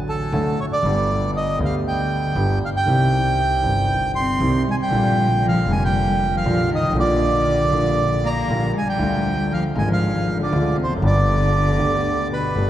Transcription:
0.00 0.29 A1 medium
0.00 0.29 A2 medium
0.00 0.28 D3 medium
0.00 0.28 F#3 soft
0.00 0.29 A3 soft
0.00 0.30 F#4 medium
0.09 0.60 A4 medium
0.32 0.54 D2 medium
0.32 0.54 D3 medium
0.32 0.54 F#3 medium
0.32 0.54 A3 medium
0.32 0.54 F#4 medium
0.60 0.66 C#5 medium
0.73 1.31 D5 medium
0.83 1.55 G1 medium
0.83 1.57 G1 medium
0.83 1.56 G2 medium
0.83 1.56 D3 medium
0.83 1.56 G3 medium
0.83 1.57 B3 medium
0.88 1.58 G4 medium
1.36 1.59 D#5 medium
1.59 2.32 D2 medium
1.59 2.33 D3 medium
1.59 2.32 G3 soft
1.59 2.33 B3 soft
1.59 2.33 G4 medium
1.65 1.75 F5 medium
1.88 2.59 G5 medium
2.35 2.57 G1 medium
2.35 2.57 G2 medium
2.35 2.57 D3 medium
2.35 2.57 G3 medium
2.35 2.57 B3 soft
2.35 2.57 G4 medium
2.65 2.70 F5 medium
2.77 4.12 G5 medium
2.85 3.59 C2 medium
2.85 3.60 C2 medium
2.85 3.60 C3 medium
2.85 3.59 D#3 medium
2.85 3.59 G3 medium
2.85 3.60 C4 medium
2.85 3.61 G4 medium
3.61 4.36 G1 medium
3.61 4.37 G1 medium
3.61 4.36 G2 medium
3.61 4.35 D#3 soft
3.61 4.36 G3 soft
3.61 4.37 C4 soft
3.66 4.38 G4 medium
4.16 4.63 C4 medium
4.16 4.63 C6 medium
4.40 4.61 C2 medium
4.40 4.62 C2 medium
4.40 4.62 C3 medium
4.40 4.62 D#3 medium
4.40 4.62 G3 soft
4.40 4.62 C4 soft
4.40 4.62 G4 medium
4.67 4.72 G#3 medium
4.71 4.76 G#5 medium
4.79 5.39 G3 medium
4.79 5.47 G5 medium
4.90 5.64 A#1 medium
4.90 5.65 A#2 medium
4.90 5.64 D3 medium
4.90 5.64 G3 medium
4.90 5.65 A#3 soft
4.94 5.66 F4 medium
5.43 5.67 F3 medium
5.48 5.72 F5 medium
5.66 6.40 F1 medium
5.66 6.41 F1 medium
5.66 6.41 F2 medium
5.66 6.40 D3 medium
5.66 6.41 G3 soft
5.66 5.80 G#3 medium
5.66 6.42 A#3 soft
5.66 6.42 F4 medium
5.72 5.83 G#5 medium
5.81 6.29 G3 medium
5.81 6.36 G5 medium
6.34 6.69 F3 medium
6.34 6.70 F5 medium
6.44 6.66 A#1 medium
6.44 6.67 A#1 medium
6.44 6.67 A#2 medium
6.44 6.67 D3 medium
6.44 6.67 G3 medium
6.44 6.67 A#3 medium
6.44 6.67 F4 medium
6.72 6.95 D#3 medium
6.72 6.97 D#5 medium
6.77 6.81 G1 soft
6.77 6.83 G1 soft
6.81 6.86 G#1 soft
6.81 6.90 G#1 medium
6.86 6.92 A1 medium
6.86 6.96 A1 medium
6.93 7.67 A#1 medium
6.93 7.69 A#1 medium
6.93 7.69 A#2 medium
6.93 7.68 D3 medium
6.93 8.19 D3 medium
6.93 7.69 G3 medium
6.97 7.69 A#3 medium
6.97 7.70 F4 medium
6.97 8.29 D5 medium
7.70 8.43 A#1 medium
7.70 8.45 A#1 medium
7.70 8.45 A#2 medium
7.70 8.44 D3 medium
7.70 8.45 G3 soft
7.70 8.45 A#3 soft
7.75 8.46 F4 medium
8.24 8.71 A#3 medium
8.24 8.72 A#5 medium
8.48 8.70 A#1 medium
8.48 8.71 A#1 medium
8.48 8.71 A#2 medium
8.48 8.70 D3 medium
8.48 8.70 G3 medium
8.48 8.70 A#3 medium
8.48 8.71 F4 medium
8.74 8.86 G#3 medium
8.78 8.88 G#5 medium
8.88 9.47 G3 medium
8.88 9.53 G5 medium
8.97 9.71 D2 medium
8.97 9.72 D2 medium
8.97 9.72 D3 medium
8.97 9.71 F3 medium
8.97 9.72 F4 medium
9.52 9.63 F3 medium
9.52 9.64 F5 medium
9.74 10.48 G#1 medium
9.74 10.48 G#2 medium
9.74 10.47 D3 medium
9.74 10.48 F3 soft
9.74 9.87 G#3 medium
9.74 10.49 G#3 medium
9.78 10.49 F4 medium
9.78 9.89 G#5 medium
9.88 10.35 F3 medium
9.93 10.38 F5 medium
10.38 10.74 D3 medium
10.43 10.77 D5 medium
10.52 10.73 D2 medium
10.52 10.74 D2 medium
10.52 10.74 D3 medium
10.52 10.74 F3 medium
10.52 10.74 G#3 medium
10.52 10.74 F4 medium
10.75 10.87 C3 medium
10.84 10.90 E1 soft
10.84 10.90 E2 soft
10.84 10.94 C5 medium
10.90 10.96 F1 soft
10.90 10.96 F2 medium
10.96 11.02 F#1 medium
10.96 11.03 F#2 medium
11.01 11.75 G1 medium
11.01 11.76 G1 medium
11.01 11.76 G2 medium
11.01 12.25 D3 medium
11.01 11.74 D3 medium
11.01 11.75 G3 medium
11.01 11.76 B3 medium
11.05 11.76 G4 medium
11.05 12.28 D5 medium
11.76 12.52 D2 medium
11.76 11.77 D3 medium
11.76 12.52 D3 medium
11.76 12.51 G3 soft
11.76 12.52 B3 soft
11.81 12.53 G4 medium
12.30 12.70 B2 soft
12.30 12.70 B4 medium
12.56 12.70 G1 medium
12.56 12.70 G2 medium
12.56 12.70 D3 medium
12.56 12.70 G3 medium
12.56 12.70 B3 soft
12.56 12.70 G4 medium

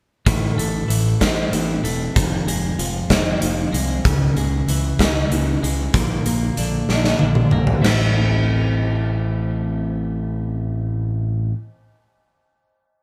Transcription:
0.26 0.50 A1 medium
0.26 1.85 A2 medium
0.26 kick loud
0.26 closed hi-hat medium
0.58 0.82 A1 medium
0.58 1.83 A3 medium
0.58 closed hi-hat medium
0.88 1.14 A1 medium
0.88 1.52 E3 medium
0.88 closed hi-hat medium
1.20 1.45 A1 medium
1.20 2.16 C4 medium
1.20 kick medium
1.20 snare medium
1.20 closed hi-hat medium
1.53 1.77 A1 medium
1.53 2.16 E3 medium
1.53 closed hi-hat medium
1.84 2.08 E1 medium
1.84 2.16 A3 medium
1.84 closed hi-hat medium
2.16 2.40 F1 medium
2.16 3.73 F2 medium
2.16 kick loud
2.16 closed hi-hat medium
2.47 2.71 F1 medium
2.47 3.71 G#3 medium
2.47 closed hi-hat medium
2.79 3.03 F1 medium
2.79 3.40 F3 medium
2.79 closed hi-hat medium
3.10 3.34 F1 medium
3.10 4.05 C4 medium
3.10 kick medium
3.10 snare loud
3.10 closed hi-hat medium
3.41 3.66 F1 medium
3.41 4.05 F3 medium
3.41 closed hi-hat medium
3.73 3.97 C2 medium
3.73 4.05 G#3 medium
3.73 closed hi-hat medium
4.05 4.29 C#2 medium
4.05 5.62 C#3 medium
4.05 kick loud
4.05 closed hi-hat medium
4.36 4.60 C#2 medium
4.36 5.62 G#3 medium
4.36 closed hi-hat medium
4.67 4.91 C#2 medium
4.67 5.31 E3 medium
4.67 closed hi-hat medium
4.99 5.23 C#2 medium
4.99 5.95 C#4 medium
4.99 kick medium
4.99 snare medium
4.99 closed hi-hat medium
5.31 5.55 C#2 medium
5.31 5.95 E3 medium
5.31 closed hi-hat medium
5.63 5.87 C#2 medium
5.63 5.94 G#3 medium
5.63 closed hi-hat medium
5.94 6.18 A#1 medium
5.94 7.52 A#2 medium
5.94 kick loud
5.94 closed hi-hat medium
6.26 6.49 A#1 medium
6.26 7.51 A#3 medium
6.26 closed hi-hat medium
6.57 6.81 A#1 medium
6.57 7.20 D3 medium
6.57 closed hi-hat medium
6.89 7.12 A#1 medium
6.89 7.84 D4 medium
6.89 snare soft
7.04 snare medium
7.19 7.45 A#1 medium
7.19 7.82 D3 medium
7.19 high tom medium
7.35 mid tom medium
7.51 7.76 A#1 medium
7.51 7.83 A#3 medium
7.51 mid tom medium
7.67 floor tom medium
7.82 11.52 A1 medium
7.82 11.52 A2 medium
7.82 11.53 E3 medium
7.82 11.54 A3 medium
7.82 11.55 C4 loud
7.82 snare medium
7.82 crash medium
7.86 11.56 E4 loud

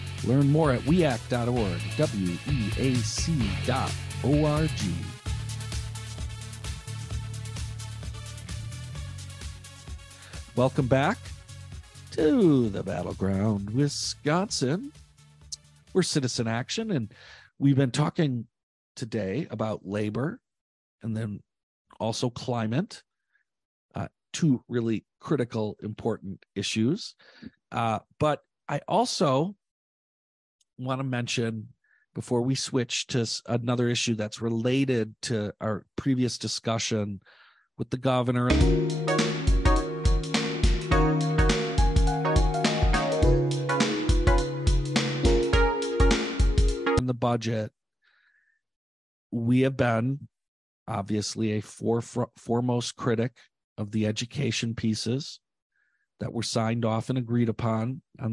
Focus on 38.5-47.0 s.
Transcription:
38.50 38.58 C#2 loud
38.50 38.60 C#4 medium
38.50 38.58 D#4 medium
38.50 38.61 F4 medium
38.50 38.63 G#4 medium
38.50 38.62 A#4 loud
38.50 snare medium
38.50 closed hi-hat soft
38.60 40.87 D#3 medium
38.60 40.88 C#4 medium
38.60 40.88 F4 medium
38.60 40.88 F#4 medium
38.60 40.88 A#4 medium
38.60 kick loud
38.60 closed hi-hat medium
38.90 closed hi-hat medium
39.07 39.21 D#4 medium
39.07 39.21 F#4 medium
39.07 39.21 C#5 medium
39.07 closed hi-hat medium
39.19 snare loud
39.19 clap medium
39.19 closed hi-hat medium
39.47 kick medium
39.47 closed hi-hat medium
39.65 39.79 D#4 medium
39.65 39.79 F#4 medium
39.65 39.79 C#5 medium
39.65 kick loud
39.65 closed hi-hat medium
39.76 closed hi-hat medium
40.05 kick medium
40.05 closed hi-hat medium
40.23 closed hi-hat soft
40.34 snare loud
40.34 clap medium
40.34 closed hi-hat medium
40.63 kick medium
40.63 snare medium
40.63 closed hi-hat medium
40.81 closed hi-hat soft
40.91 43.18 D#3 medium
40.91 43.18 C#4 medium
40.91 41.11 D#4 medium
40.91 41.11 F#4 medium
40.91 43.19 F#4 medium
40.91 42.62 A#4 medium
40.91 41.11 C#5 loud
40.91 42.53 F5 medium
40.91 kick loud
40.91 closed hi-hat medium
41.21 closed hi-hat medium
41.38 41.52 D#4 medium
41.38 41.52 F#4 medium
41.38 41.52 C#5 medium
41.38 kick medium
41.38 closed hi-hat medium
41.49 snare loud
41.49 clap medium
41.49 closed hi-hat medium
41.78 42.05 G#5 medium
41.78 kick medium
41.78 closed hi-hat medium
41.96 kick loud
41.96 closed hi-hat medium
42.07 42.51 F#5 medium
42.07 closed hi-hat medium
42.25 42.38 D#4 medium
42.25 42.38 F#4 medium
42.25 42.39 C#5 medium
42.36 kick medium
42.36 closed hi-hat medium
42.54 42.64 F5 medium
42.54 closed hi-hat soft
42.64 43.19 D#5 medium
42.64 snare loud
42.64 clap medium
42.64 closed hi-hat medium
42.83 kick medium
42.93 43.13 D#4 medium
42.93 43.13 F#4 medium
42.93 43.13 C#5 medium
42.93 43.11 C#5 medium
42.93 snare medium
42.93 closed hi-hat medium
43.12 43.39 A#4 medium
43.12 closed hi-hat soft
43.22 45.20 C#3 medium
43.22 45.20 D#4 medium
43.22 45.21 F4 medium
43.22 45.21 G#4 medium
43.22 45.21 B4 medium
43.22 kick loud
43.22 closed hi-hat medium
43.51 closed hi-hat medium
43.69 43.83 C#4 medium
43.69 43.83 F4 medium
43.69 43.83 B4 medium
43.69 closed hi-hat medium
43.80 snare loud
43.80 clap medium
43.80 closed hi-hat medium
44.09 kick medium
44.09 closed hi-hat medium
44.27 44.40 C#4 medium
44.27 44.41 F4 medium
44.27 44.41 B4 medium
44.27 kick loud
44.27 closed hi-hat medium
44.38 closed hi-hat medium
44.67 kick medium
44.67 closed hi-hat medium
44.85 closed hi-hat soft
44.96 snare loud
44.96 clap medium
44.96 closed hi-hat medium
45.23 46.94 C#4 medium
45.23 46.94 F4 medium
45.23 46.94 G#4 medium
45.23 46.95 A#4 medium
45.23 kick medium
45.23 snare medium
45.23 closed hi-hat medium
45.43 closed hi-hat soft
45.53 45.73 C#4 medium
45.53 45.73 G#4 medium
45.53 45.73 A#4 loud
45.53 kick loud
45.53 closed hi-hat medium
45.82 closed hi-hat medium
46.00 46.14 C#4 medium
46.00 46.14 G#4 medium
46.00 46.14 A#4 medium
46.00 kick medium
46.00 closed hi-hat medium
46.11 snare loud
46.11 clap medium
46.11 closed hi-hat medium
46.40 kick medium
46.40 closed hi-hat medium
46.58 kick loud
46.58 closed hi-hat medium
46.68 closed hi-hat medium
46.86 46.99 C#4 medium
46.86 46.99 G#4 medium
46.86 46.99 A#4 medium

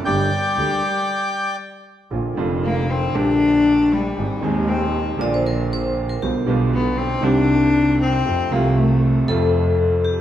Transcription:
0.05 0.27 G1 medium
0.05 0.28 G1 medium
0.05 0.27 G2 medium
0.05 0.27 D3 medium
0.05 0.27 G3 medium
0.05 1.56 G3 medium
0.05 0.27 A#3 medium
0.05 0.27 G4 medium
0.05 1.56 D5 medium
0.05 1.56 G5 medium
0.57 0.79 D2 medium
0.57 0.79 D3 medium
0.57 0.79 G3 soft
0.57 0.79 A#3 soft
0.57 0.79 G4 soft
2.11 2.33 A#1 medium
2.11 2.33 A#2 soft
2.11 2.33 D3 soft
2.11 2.33 F3 soft
2.11 2.33 A#3 soft
2.11 2.33 F4 soft
2.35 3.11 F1 medium
2.35 3.11 F2 medium
2.35 3.10 D3 medium
2.35 3.10 F3 medium
2.35 3.11 A#3 medium
2.39 3.12 F4 medium
2.64 2.91 A#3 medium
2.90 3.17 C4 medium
3.13 4.12 A#1 medium
3.13 4.12 A#2 medium
3.13 4.11 D3 medium
3.13 4.12 G3 medium
3.13 4.12 A#3 medium
3.13 3.93 D4 loud
3.13 4.13 G4 medium
3.92 4.45 G3 medium
4.16 4.38 G#1 soft
4.16 4.39 G#1 medium
4.16 4.38 G#2 soft
4.16 4.38 D#3 soft
4.16 4.39 G#3 soft
4.16 4.38 C4 soft
4.16 4.39 G#4 soft
4.41 5.16 D#1 medium
4.41 5.16 D#2 medium
4.41 5.15 D#3 medium
4.41 5.15 G#3 medium
4.41 4.69 G#3 medium
4.41 5.16 C4 medium
4.41 5.17 G#4 medium
4.68 5.19 C4 medium
5.17 6.16 A#1 medium
5.17 6.17 A#1 medium
5.17 6.16 A#2 medium
5.17 6.15 D3 medium
5.17 6.16 F3 medium
5.17 6.17 A#3 medium
5.21 6.17 F4 medium
5.21 5.34 D5 medium
5.34 5.40 C5 medium
5.47 5.72 A#4 medium
5.73 6.11 C5 medium
6.09 6.21 A#4 medium
6.22 6.44 B1 medium
6.22 6.44 B2 medium
6.22 6.44 D3 soft
6.22 6.44 G3 soft
6.22 6.44 B3 soft
6.22 6.44 F4 soft
6.22 6.58 G4 medium
6.46 7.20 B1 medium
6.46 7.20 B2 medium
6.46 7.19 D3 medium
6.46 7.20 G3 medium
6.46 7.21 B3 medium
6.46 7.21 F4 medium
6.74 6.99 B3 medium
6.98 7.25 C4 medium
7.21 8.20 C2 medium
7.21 8.21 C2 loud
7.21 8.20 C3 medium
7.21 8.20 D#3 medium
7.21 8.20 G3 medium
7.21 8.21 C4 medium
7.21 8.00 D4 loud
7.21 8.21 G4 medium
8.01 8.53 C4 medium
8.25 8.47 F2 soft
8.25 8.48 F2 medium
8.25 8.47 C3 soft
8.25 8.47 F3 medium
8.25 8.48 A3 soft
8.25 8.48 F4 soft
8.50 9.25 C2 medium
8.50 8.51 C3 medium
8.50 9.25 C3 medium
8.50 9.25 F3 medium
8.50 9.26 A3 medium
8.50 8.79 A#3 medium
8.50 9.26 F4 medium
8.77 9.29 A3 medium
9.26 10.21 F2 medium
9.26 10.21 C3 medium
9.26 10.21 F3 medium
9.26 10.21 A3 medium
9.26 10.02 A4 medium
9.31 10.21 F4 medium
10.04 10.21 G4 medium

